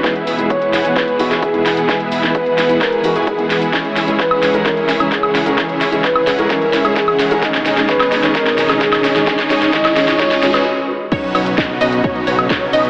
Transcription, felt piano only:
\new Staff \with { instrumentName = "Felt piano" } { \time 4/4 \key b \major \tempo 4 = 130 <e gis b gis'>16 r8 <e gis b gis'>16 r8. <e gis b b'>8. <e gis b fis'>16 r8 <e gis b gis'>8. | <e gis b gis'>16 r8 <e gis b gis'>16 r8. <e gis b b'>8. <e gis b fis'>16 r8 <e gis b gis'>8. | <e gis cis' gis'>16 r8 <e gis cis' gis'>16 r8. <e gis cis' ais'>16 <e gis cis' gis'>16 r8 <e gis cis' gis'>16 r8. <e gis cis' ais'>16 | <e gis cis' gis'>16 r8 <e gis cis' gis'>16 r8. <e gis cis' ais'>16 <e gis cis' gis'>16 r8 <e gis cis' gis'>16 r8. <e gis cis' ais'>16 |
<dis gis cis' gis'>16 r8 <dis gis cis' gis'>16 <dis gis cis' gis'>16 r8 <dis gis cis' gis'>16 <dis gis cis' gis'>16 r8 <dis gis cis' gis'>16 <dis gis cis' gis'>16 r8 <dis gis cis' gis'>16 | <dis gis cis' gis'>16 r16 <dis gis cis' gis'>16 r16 <dis gis cis' gis'>16 r16 <dis gis cis' gis'>16 r16 <dis gis cis' gis'>16 r16 <dis gis cis' gis'>16 r4 r16 | r1 | }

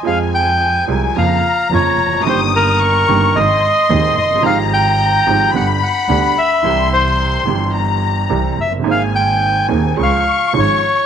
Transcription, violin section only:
\new Staff \with { instrumentName = "Violin section" } { \time 4/4 \key f \minor \tempo 4 = 109 aes''2 bes''2 | ees'''4 des'''4 c'''2 | bes''2 b''2 | c'''2 bes''4. r8 |
aes''2 des'''2 | }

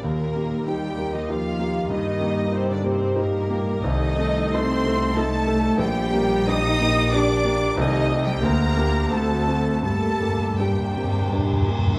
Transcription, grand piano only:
\new Staff \with { instrumentName = "Grand piano" } { \time 3/4 \key g \minor \tempo 4 = 92 ees,8 <bes g'>8 <ees' g'>8 <bes g'>8 <ees' g'>8 <bes g'>8 | g,8 <bes g'>8 <ees' g'>8 <bes g'>8 <ees' g'>8 <bes g'>8 | c,8 <a a'>8 <ees' a'>8 <a a'>8 <ees' a'>8 <a a'>8 | bes,,8 <bes g'>8 <d' g'>8 <bes g'>8 <d' g'>8 <bes g'>8 |
c,8 <a g'>8 d,8 <bes g'>8 d,8 <c' fis'>8 | g,8 <bes g'>8 <d' g'>8 <bes g'>8 <d' g'>8 <bes g'>8 | }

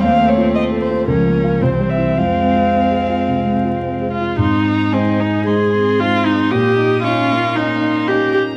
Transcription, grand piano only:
\new Staff \with { instrumentName = "Grand piano" } { \time 4/4 \key f \minor \tempo 4 = 112 \tuplet 3/2 { ees,8 a8 f'8 c''8 a'8 f'8 des,8 bes8 <f' f''>8 c,8 g8 <e' c''>8 } | \tuplet 3/2 { f,8 aes8 f'8 c''8 aes'8 f'8 c8 aes8 f'8 c''8 aes'8 f'8 } | \key aes \major aes,4 <aes ees' c''>4 <aes ees' c''>4 <aes ees' c''>4 | bes,4 <des' ees' ees''>4 <des' ees' ees''>4 <des' ees' ees''>4 | }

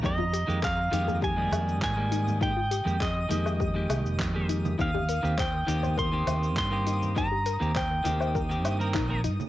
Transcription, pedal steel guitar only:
\new Staff \with { instrumentName = "Pedal steel guitar" } { \time 4/4 \key f \minor \tempo 4 = 101 ees''4 f''4 aes''4 aes''4 | g''4 ees''2~ ees''8 r8 | f''4 g''4 c'''4 c'''4 | bes''4 g''2~ g''8 r8 | }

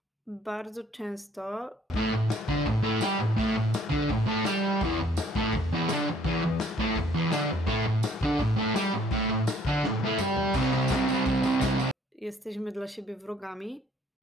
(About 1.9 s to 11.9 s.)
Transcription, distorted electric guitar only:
\new Staff \with { instrumentName = "Distorted electric guitar" } { \clef bass \time 4/4 \key a \lydian \tempo 4 = 167 <a, a>8 a,8 r8 <d d'>8 a,8 <a, a>8 <g g'>8 a,8 | <a, a>8 a,8 r8 <d d'>8 a,8 <a, a>8 <g g'>4 | <e, e>8 e,8 r8 <a, a>8 e,8 <e, e>8 <d d'>8 e,8 | <e, e>8 e,8 r8 <a, a>8 e,8 <e, e>8 <d d'>8 e,8 |
<a, a>8 a,8 r8 <d d'>8 a,8 <a, a>8 <g g'>8 a,8 | <a, a>8 a,8 r8 <d d'>8 a,8 <a, a>8 <g g'>4 | <c g c'>8 <g c'>8 <c g c'>8 <c g c'>8 <c g c'>8 <c g c'>8 <c g c'>8 <g c'>8 | }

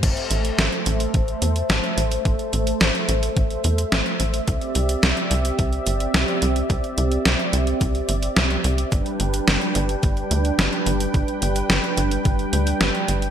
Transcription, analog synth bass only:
\new Staff \with { instrumentName = "Analog synth bass" } { \clef bass \time 4/4 \key a \minor \tempo 4 = 108 a,,8 a,,8 a,,8 a,,8 a,,8 e,8 a,,8 a,,8 | a,,8 a,,8 a,,8 a,,8 a,,8 e,8 a,,8 a,,8 | c,8 c,8 c,8 c,8 c,8 g,,8 c,8 c,8 | c,8 c,8 c,8 c,8 c,8 g,,8 c,8 c,8 |
g,,8 g,,8 g,,8 g,,8 g,,8 d,8 g,,8 g,,8 | g,,8 g,,8 g,,8 g,,8 g,,8 d,8 g,,8 g,,8 | }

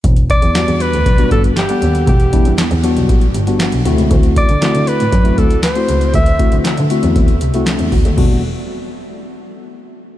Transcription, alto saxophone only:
\new Staff \with { instrumentName = "Alto saxophone" } { \time 4/4 \key e \minor \tempo 4 = 118 r8 d''4 b'4 a'8 g'4 | g'4 r2. | r8 d''4 b'4 a'8 c''4 | e''4 r2. |
r1 | }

